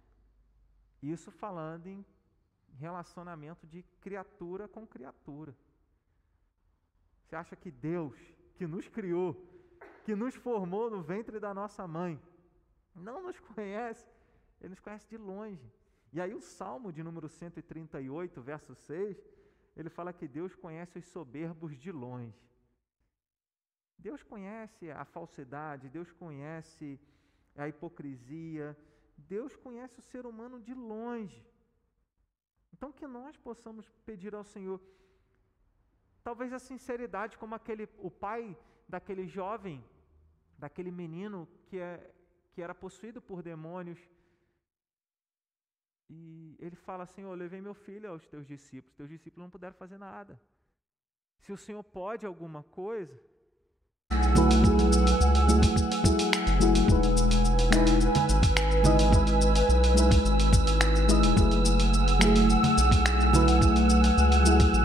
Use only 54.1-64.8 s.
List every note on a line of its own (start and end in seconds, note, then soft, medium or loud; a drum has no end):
54.10 55.14 B1 medium
54.10 54.35 F#3 medium
54.10 54.36 A3 medium
54.10 56.84 A3 medium
54.10 54.37 E4 medium
54.10 54.67 G#4 medium
54.10 56.85 F#5 medium
54.10 56.85 G#5 medium
54.10 56.84 E6 medium
54.23 shaker soft
54.35 54.60 F#3 medium
54.35 54.61 A3 medium
54.35 54.61 E4 medium
54.35 54.62 B4 loud
54.35 low conga loud
54.35 shaker medium
54.51 open hi-hat medium
54.51 shaker soft
54.62 55.44 F#3 medium
54.62 55.45 A3 medium
54.62 55.46 E4 medium
54.62 kick loud
54.62 shaker soft
54.67 55.47 G#4 medium
54.79 open hi-hat soft
54.79 high conga medium
54.79 shaker soft
54.93 shaker medium
55.07 open hi-hat medium
55.07 shaker soft
55.21 55.70 C#2 loud
55.21 shaker soft
55.35 open hi-hat soft
55.35 shaker soft
55.47 56.01 F#3 medium
55.47 56.02 A3 medium
55.47 56.02 E4 medium
55.47 56.03 G#4 medium
55.47 shaker medium
55.62 kick medium
55.62 open hi-hat medium
55.62 shaker soft
55.76 kick medium
55.76 shaker soft
55.92 open hi-hat soft
55.92 shaker soft
56.03 56.57 F#3 medium
56.03 56.57 A3 medium
56.03 56.58 E4 medium
56.03 56.58 G#4 medium
56.03 kick loud
56.03 high conga medium
56.03 shaker medium
56.19 open hi-hat medium
56.19 shaker soft
56.33 finger snap medium
56.33 shaker soft
56.47 56.82 F#1 medium
56.47 open hi-hat soft
56.47 shaker soft
56.60 56.85 F#3 medium
56.60 56.85 A3 medium
56.60 56.86 E4 medium
56.60 56.86 G#4 medium
56.60 shaker medium
56.75 open hi-hat medium
56.75 shaker soft
56.86 58.08 E1 loud
56.86 57.68 G#3 medium
56.86 57.69 D#4 medium
56.86 57.70 E4 medium
56.86 61.33 B4 medium
56.86 61.33 G#5 medium
56.86 64.85 E6 medium
56.86 kick loud
56.86 shaker soft
56.92 57.71 B4 medium
57.03 open hi-hat soft
57.03 shaker soft
57.17 shaker medium
57.31 open hi-hat medium
57.31 shaker soft
57.45 shaker soft
57.59 open hi-hat soft
57.59 shaker soft
57.70 58.80 G#3 medium
57.70 58.81 D#4 medium
57.70 58.82 E4 medium
57.70 finger snap medium
57.70 shaker medium
57.76 58.83 B4 medium
57.87 open hi-hat medium
57.87 shaker soft
58.01 shaker soft
58.15 open hi-hat soft
58.15 low conga loud
58.15 shaker soft
58.29 59.63 G#1 medium
58.29 shaker medium
58.43 kick loud
58.43 open hi-hat medium
58.43 shaker soft
58.57 finger snap medium
58.57 shaker soft
58.71 shaker soft
58.83 59.09 G#3 medium
58.83 59.09 D#4 medium
58.83 59.10 E4 medium
58.83 59.10 D#5 loud
58.83 low conga loud
58.83 shaker medium
58.99 open hi-hat medium
58.99 shaker soft
59.10 59.92 G#3 medium
59.10 59.93 D#4 medium
59.10 59.94 E4 medium
59.10 kick loud
59.10 shaker soft
59.16 59.95 B4 medium
59.27 open hi-hat soft
59.27 shaker soft
59.41 shaker medium
59.55 open hi-hat medium
59.55 shaker soft
59.69 60.18 B1 medium
59.69 shaker soft
59.84 open hi-hat soft
59.84 shaker soft
59.94 61.04 G#3 medium
59.94 61.05 D#4 medium
59.94 61.06 E4 medium
59.94 shaker medium
60.00 61.07 B4 medium
60.11 kick loud
60.11 open hi-hat medium
60.11 shaker soft
60.25 61.25 G#1 medium
60.25 shaker soft
60.40 open hi-hat soft
60.40 shaker soft
60.53 kick loud
60.53 shaker medium
60.67 open hi-hat medium
60.67 shaker soft
60.81 finger snap medium
60.81 shaker soft
60.96 shaker soft
61.08 61.33 G#3 medium
61.08 61.34 D#4 medium
61.08 61.34 E4 medium
61.08 61.35 D#5 loud
61.08 shaker medium
61.23 61.33 E1 medium
61.23 open hi-hat medium
61.23 shaker soft
61.35 62.57 F#1 medium
61.35 62.17 F#3 medium
61.35 64.85 A3 medium
61.35 62.18 A3 medium
61.35 62.19 E4 medium
61.35 64.85 F#5 medium
61.35 64.85 G#5 medium
61.35 63.59 E6 loud
61.35 kick loud
61.35 shaker soft
61.41 62.20 G#4 medium
61.51 open hi-hat soft
61.51 shaker soft
61.65 shaker medium
61.80 open hi-hat medium
61.80 shaker soft
61.94 shaker soft
62.08 open hi-hat soft
62.08 shaker soft
62.19 63.29 F#3 medium
62.19 63.30 A3 medium
62.19 63.31 E4 medium
62.19 finger snap medium
62.19 shaker medium
62.25 63.32 G#4 medium
62.36 open hi-hat medium
62.36 shaker soft
62.50 shaker soft
62.64 open hi-hat soft
62.64 low conga medium
62.64 shaker soft
62.78 64.11 B1 medium
62.78 shaker medium
62.91 kick loud
62.91 open hi-hat medium
62.91 shaker soft
63.06 finger snap medium
63.06 shaker medium
63.20 shaker soft
63.33 63.58 F#3 medium
63.33 63.59 A3 medium
63.33 63.59 E4 medium
63.33 63.60 B4 loud
63.33 low conga loud
63.33 shaker medium
63.48 open hi-hat medium
63.48 shaker soft
63.60 64.41 F#3 medium
63.60 64.42 A3 medium
63.60 64.43 E4 medium
63.60 64.85 F#6 loud
63.60 kick loud
63.60 shaker soft
63.65 64.44 G#4 medium
63.76 open hi-hat soft
63.76 shaker soft
63.90 shaker medium
64.04 open hi-hat soft
64.04 shaker soft
64.18 64.67 C#2 loud
64.18 shaker soft
64.32 open hi-hat soft
64.32 shaker soft
64.43 64.85 F#3 medium
64.43 64.85 A3 medium
64.43 64.85 E4 medium
64.43 shaker medium
64.49 64.85 G#4 medium
64.60 kick loud
64.60 open hi-hat medium
64.60 shaker soft
64.73 64.85 A1 medium
64.73 shaker soft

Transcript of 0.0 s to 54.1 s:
Isso falando em relacionamento de criatura com criatura. Você acha que Deus, que nos criou, que nos formou no ventre da nossa mãe, não nos conhece ele nos conhece de longe. E aí o Salmo de número 138, verso 6, ele fala que Deus conhece os soberbos de longe. Deus conhece a falsidade, Deus conhece a hipocrisia, Deus conhece o ser humano de longe. Então que nós possamos pedir ao Senhor talvez a sinceridade como aquele o pai daquele jovem, daquele menino que é que era possuído por demônios, e ele fala assim: Eu levei meu filho aos teus discípulos, teus discípulos não puderam fazer nada. Se o Senhor pode alguma coisa,